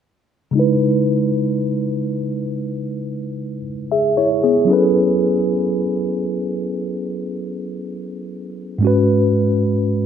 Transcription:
tine electric piano
0.51 C#3 G#3
0.55 D#4 E4 B4
3.92 G#4 E5
4.17 E4 C#5
4.43 B3 G#4
4.65 F#3 C#4 E4
4.70 G#4 A4 B4
8.78 G#2 G#3
8.83 C#4 F#4
8.87 B4

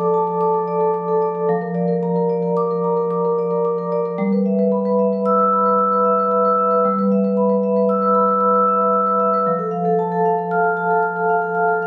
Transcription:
vibraphone
Already playing: F3 D5 A5 D6
0.00 A4
0.14 A5
0.27 A4
0.41 D6
0.54 A4
0.68 D5
0.80 A4
0.94 D6
1.08 A4
1.22 D5
1.35 A4
1.49 F3
1.62 A#4
1.75 D5
1.88 A#4
2.03 A#5
2.16 A#4
2.29 D5
2.42 A#4
2.57 D6
2.71 A#4
2.84 A#5
2.97 A#4
3.11 D6
3.25 A#4
3.39 D5
3.51 A#4
3.65 D6
3.78 A#4
3.92 D5
4.05 A#4
4.18 G3
4.32 B4
4.46 E5
4.59 B4
4.72 B5
4.85 B4
4.99 E5
5.13 B4
5.26 E6
5.39 B4
5.53 B5
5.66 B4
5.79 E6
5.92 B4
6.05 E5
6.19 B4
6.31 E6
6.45 B4
6.58 E5
6.71 B4
6.85 G3
6.99 B4
7.12 E5
7.24 B4
7.37 B5
7.49 B4
7.63 E5
7.76 B4
7.89 E6
8.02 B4
8.15 B5
8.28 B4
8.40 E6
8.54 B4
8.67 E5
8.81 B4
8.93 E6
9.07 B4
9.20 E5
9.34 B4
9.47 F3
9.59 A4
9.71 F5
9.85 A4
9.99 A5
10.12 A4
10.25 F5
10.38 A4
10.51 F6
10.64 A4
10.77 A5
10.90 A4
11.03 F6
11.16 A4
11.29 F5
11.42 A4
11.55 F6
11.68 A4
11.82 F5

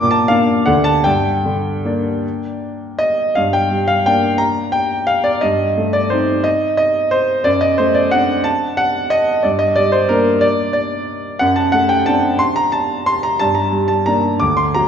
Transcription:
grand piano
Already playing: A#2 D6
0.11 A5
0.28 A#3 D4 F5
0.66 D2 D3 A3 D4 F#5
0.84 A5
1.04 G2 G5
1.45 D3
1.85 A#3 D4
2.99 D#5
3.35 G2 F5
3.53 G5
3.71 G3
3.88 F5
4.06 A#3 D4 G5
4.38 A#5
4.72 G5
5.07 F5
5.24 D5
5.41 G2 D#5
5.78 A3
5.93 D5
6.10 C4 D#4 C5
6.44 D#5
6.77 D#5
7.11 C5
7.44 F#2 D5
7.61 D#5
7.78 A3 C5
7.94 D5
8.11 C4 D4 F#5
8.44 A5
8.77 F#5
9.10 D#5
9.43 G2 D5
9.59 D#5
9.76 G3 D5
9.92 C5
10.09 A#3 D4 A#4
10.41 D5
10.73 D5
11.39 F#2 F#5
11.56 A5
11.72 A3 F#5
11.89 G5
12.06 C4 D4 A5
12.39 C6
12.56 A#5
12.72 A5
13.06 C6
13.23 A#5
13.39 G2 A5
13.55 A#5
13.72 G3
13.88 A5
14.06 A#3 D4 A#5
14.40 D2 D6
14.57 C6
14.74 F#3 A#5

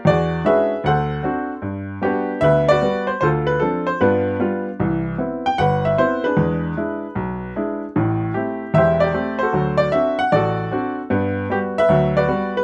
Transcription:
grand piano
0.05 E2 F#4 G#4 D5
0.45 G#3 C#4 D4 E4 F#4 G#4 B4 E5
0.84 D2 A4 C5 F#5
1.23 C4 D4 F#4
1.62 G2
2.02 G3 B3 D4 F#4 G4
2.41 D2 B4 E5
2.69 F#4 B4 D5
2.82 G3 B3 F#4
3.07 C5
3.21 D2 F4 A4 C5
3.47 B4
3.60 F3 C4 D4 A4
3.87 C5
4.01 G2 B3 D4 F4 B4
4.40 G3 B3 F4
4.80 C2 E3
5.18 B3 C4 E4
5.46 G5
5.58 G1 B4 F#5
5.85 E5
5.98 B3 C4 E4 C5
6.24 D4 G#4 B4
6.37 E2 G#3
6.76 G#3 D4 E4
7.15 B1
7.56 G#3 D4 E4
7.96 A1 A2
8.34 A3 C4 E4 G4
8.74 E1 E2 G4 C5 E5
9.00 G4 D5
9.14 A3 C4 G4
9.39 C5
9.43 F#4 A4
9.53 D2 F#3
9.77 D5
9.92 C4 D4 F#4 E5
10.19 F#5
10.32 A1 F#4 A4 D5
10.71 C4 D4 F#4
11.10 G2 B3
11.50 G3 B3 F#4 G4
11.78 B4 E5
11.89 D2 F#3
12.17 F#4 B4 D5
12.29 G3 B3 F#4
12.57 B4

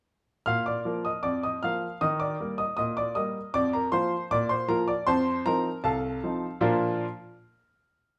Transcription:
grand piano
0.46 A#2 F5 F6
0.66 D5 D6
0.85 F3 A#3 A#4
1.05 D#5 D#6
1.23 F2 D5 D6
1.43 D#5 D#6
1.63 F3 A#3 A#4 F5 F6
2.01 D#3 D#5 D#6
2.20 D5 D6
2.40 G3 A#3 A#4
2.58 D#5 D#6
2.77 A#2 D#5 D#6
2.97 D5 D6
3.15 G3 A#3 A#4 D#5 D#6
3.54 F2 D5 D6
3.73 A#4 A#5
3.92 F3 A#3 F4 C5 C6
4.31 A#2 D5 D6
4.49 C5 C6
4.68 F3 A#3 F4 A#4 A#5
4.88 D5 D6
5.07 F2 C5 A5 C6
5.46 F3 C4 D#4 A#4 A#5
5.84 C2 A4 F5 A5
6.24 F3 C4 D#4
6.61 A#2 F3 D4 F4 A#4 D5 A#5

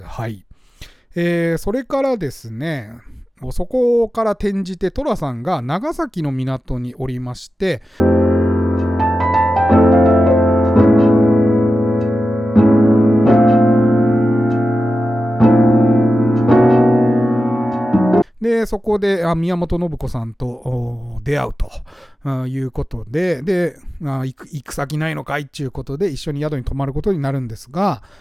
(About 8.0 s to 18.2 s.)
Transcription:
felt piano
Already playing: F2 A3 C4 E4 G4
9.00 A5
9.20 B5
9.34 A5
9.56 G5
9.69 F2 A3 C4 E4 A4
9.92 F5
10.06 E5
10.27 C5
10.75 A2 G#3 B3 C#4 E4
12.56 A2 G#3 B3 C#4 E4
13.26 A#2 A3 C4 D4 F4
15.40 A#2 A3 C4 D4 E4
16.48 B2 A#3 C#4 D#4 F#4
17.93 F#3 D#4
18.13 G#3 F4

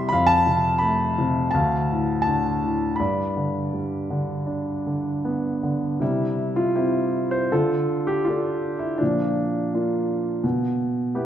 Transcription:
grand piano
Already playing: C3 G3 E4 E5 C6
0.09 F2 F5 B5
0.27 A5
0.46 C3
0.78 A3 B5
1.18 C3
1.51 D2 F5 A5
1.91 A2
2.22 A5
2.27 D3
2.63 A2
2.96 B5
3.00 G2 D5
3.36 D3
3.73 G3
4.10 D3
4.46 D4
4.86 D3
5.25 B3
5.63 D3
6.00 C3 G3 E4
6.56 F4
6.75 C4 E4 G4
7.31 C5
7.52 D3 F4 A4
8.07 G4
8.25 D4 F4
8.29 F4 A4
8.79 E4
8.98 F3 D4
9.02 A#2
9.74 A#3 D4 F4
10.44 B2
11.15 B3 E4 G4

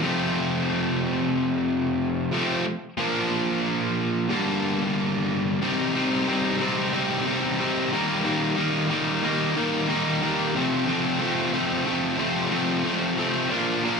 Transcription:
overdriven electric guitar
0.01 F2 C3 F3 A3 C4
2.32 F2 C3 F3 A3 C4
2.97 A#2 F3 A#3 D4
4.29 G2 D3 G3 A#3 D4
5.62 C3 G3 C4 D#4
5.95 C3 G3 C4 D#4
6.28 C3 G3 C4 D#4
6.61 C3 G3 C4 D#4
6.93 C3 G3 C4 D#4
7.27 C3 G3 C4 D#4
7.60 C3 G3 C4 D#4
7.92 D#3 G3 A#3 D#4
8.24 D#3 G3 A#3 D#4
8.57 D#3 G3 A#3 D#4
8.89 D#3 G3 A#3 D#4
9.23 D#3 G3 A#3 D#4
9.56 D#3 G3 A#3 D#4
9.88 D#3 G3 A#3 D#4
10.22 D#3 G3 A#3 D#4
10.55 F2 C3 F3 A3 C4
10.87 F2 C3 F3 A3 C4
11.20 F2 C3 F3 A3 C4
11.52 F2 C3 F3 A3 C4
11.85 F2 C3 F3 A3 C4
12.17 F2 C3 F3 A3 C4
12.50 F2 C3 F3 A3 C4
12.84 F2 C3 F3 A3 C4
13.17 F2 C3 F3 A3 C4
13.50 A#2 F3 A#3 D4
13.83 A#2 F3 A#3 D4

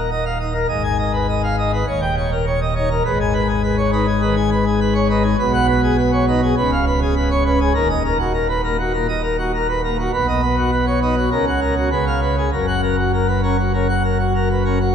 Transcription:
pipe organ
Already playing: D#1 D#2
0.11 D#5
0.25 F5
0.39 D#4 D#5
0.54 A#4
0.69 G#1 G#2 D#5
0.84 G#5
0.99 D#5
1.13 B4
1.29 D#5
1.43 F5
1.58 D#4 D#5
1.73 B4
1.87 D#1 D#2 C#5
2.02 G5
2.17 C#5
2.32 A#4
2.46 C#5
2.62 D#5
2.76 D#4 C#5
2.90 A#4
3.05 G#1 G#2 B4
3.20 G#5
3.34 B4
3.48 G#4
3.63 B4
3.78 C#5
3.92 D#4 B4
4.08 G#4
4.22 D#3 B4
4.37 G#5
4.52 B4
4.67 G#4
4.81 B4
4.95 C#5
5.10 D#4 B4
5.24 G#4
5.39 B1 B2 B4
5.53 F#5
5.68 B4
5.83 G#4
5.98 B4
6.13 C#5
6.28 D#4 B4
6.42 G#4
6.57 C#1 C#2 B4
6.72 F5
6.87 B4
7.02 G#4
7.16 B4
7.31 C#5
7.46 C#4 B4
7.60 G#4
7.75 D#1 D#2 A#4
7.90 D#5
8.05 A#4
8.19 F#4
8.34 A#4
8.49 B4
8.64 A#3 A#4
8.79 F#4
8.94 A#2 A#4
9.09 D#5
9.23 A#4
9.38 F#4
9.54 A#4
9.69 B4
9.84 A#3 A#4
9.99 F#4
10.14 B1 B2 B4
10.28 D#5
10.42 B4
10.58 F#4
10.72 B4
10.87 C#5
11.02 D#4 B4
11.17 F#4
11.32 C#2 C#3 A#4
11.47 F#5
11.61 A#4
11.77 F#4
11.92 C#2 C#3 B4
12.07 F5
12.22 B4
12.37 G#4
12.52 F#1 F#2 A#4
12.67 F#5
12.83 A#4
12.99 F#4
13.14 A#4
13.28 B4
13.43 C#4 A#4
13.59 F#4
13.73 C#3 A#4
13.89 F#5
14.04 A#4
14.19 F#4
14.35 A#4
14.51 B4
14.65 C#4 A#4
14.80 F#4

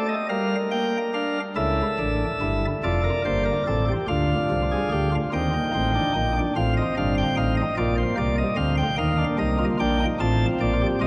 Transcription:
pipe organ
Already playing: A3 A4
0.09 D#5
0.29 G3 A#4 F5
0.71 A#3 G5
1.14 D4 F5
1.56 C#2 C#3 E4 A4 E5
1.99 A1 A2 D4
2.41 G1 G2 E4
2.84 F1 F2 F4 A4 D5
3.04 A#4
3.25 G1 G2 A#3 C5
3.45 A#4
3.67 A1 A2 C4 A4
3.88 G4
4.08 D2 D3 D4 F4 F5
4.51 C2 C3
4.71 G#4
4.92 D2 D3 G4
5.12 F4
5.33 D#2 D#3 C4 D#4 G5
5.53 A#3
5.74 A1 A2 C4
5.95 D4
6.15 A#1 A#2 D#4
6.36 D4
6.56 A1 A2 C4 F4 F5
6.77 D#5
6.97 G1 G2 D4 F5
7.18 G5
7.37 A1 A2 D#4 F5
7.57 D#5
7.77 A#1 A#2 A#3 F4 D5
7.98 C5
8.18 C2 C3 A#3 D5
8.38 D#5
8.56 D2 D3 C4 F5
8.77 G5
8.98 D#2 D#3 A#3 D#4 F5
9.18 D4
9.38 C2 C3 D#4 D#5
9.59 F4
9.79 A#1 A#2 D4 G5
10.00 D#4
10.20 A1 A2 C4 F4 A5
10.60 A#1 A#2 D5
10.81 G4
11.01 C2 C3 F4 D#5

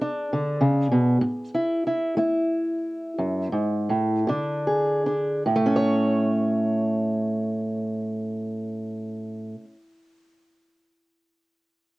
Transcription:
steel-string acoustic guitar
Already playing: G#4
0.02 D4
0.33 D3
0.61 C#3
0.92 B2
1.21 A2
1.54 E4
1.87 E4
2.17 A3 E4
3.18 F#2
3.52 G#2
3.89 A2
4.27 A#2 D3 D4
4.67 G#4
5.06 D4
5.46 A2
5.55 A3
5.66 C#4
5.76 C#5

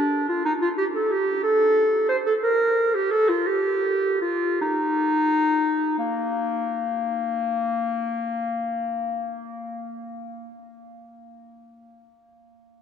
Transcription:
clarinet
Already playing: D4
0.29 F4
0.45 D#4
0.62 F4
0.78 G4
0.95 A4
1.12 G4
1.43 A4
2.09 C5
2.27 A4
2.43 A#4
2.95 G4
3.11 A4
3.29 F4
3.47 G4
4.22 F4
4.62 D#4
5.99 A#3

